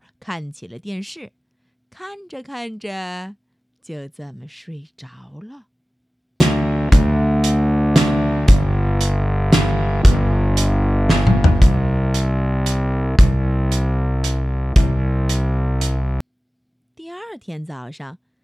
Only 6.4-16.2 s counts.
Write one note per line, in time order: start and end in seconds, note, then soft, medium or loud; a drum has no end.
6.40 6.89 D2 medium
6.40 snare medium
6.40 closed hi-hat medium
6.92 8.45 D2 medium
6.92 kick medium
6.92 closed hi-hat medium
7.44 closed hi-hat medium
7.96 snare medium
7.96 closed hi-hat medium
8.48 10.02 G1 medium
8.48 kick medium
8.48 closed hi-hat medium
9.01 closed hi-hat soft
9.53 snare medium
9.53 closed hi-hat medium
10.05 11.59 G1 medium
10.05 kick medium
10.05 closed hi-hat medium
10.57 closed hi-hat soft
11.09 snare soft
11.27 mid tom medium
11.44 floor tom medium
11.62 13.16 C2 medium
11.62 kick medium
11.62 closed hi-hat soft
12.14 closed hi-hat soft
12.66 closed hi-hat soft
13.19 14.74 C2 medium
13.19 kick medium
13.19 closed hi-hat soft
13.72 closed hi-hat soft
14.24 closed hi-hat soft
14.76 16.20 C2 medium
14.76 kick medium
14.76 closed hi-hat soft
15.29 closed hi-hat soft
15.81 closed hi-hat soft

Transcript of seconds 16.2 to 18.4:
第二天早上，